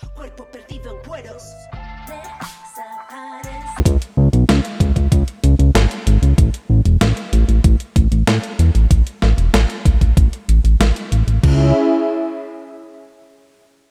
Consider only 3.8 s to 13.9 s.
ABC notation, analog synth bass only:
X:1
M:4/4
L:1/16
Q:1/4=95
K:C#m
V:1 name="Analog synth bass" clef=bass
C,, z C,, B,,, C,, z C,, C,, C,, z C,, C,, G,,, z G,,, C,, | A,,, z A,,, E,,, A,,, z A,,, A,,, A,,, z A,,, A,,, A,, z E,, A,,, | A,,, z A,,, E,,, A,,, z A,,, A,,, A,,, z A,,, A,,, A,,, z A,,, A,,, | C,,2 z12 z2 |]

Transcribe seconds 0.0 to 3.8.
cuerpo perdido en cueros. Desaparecer,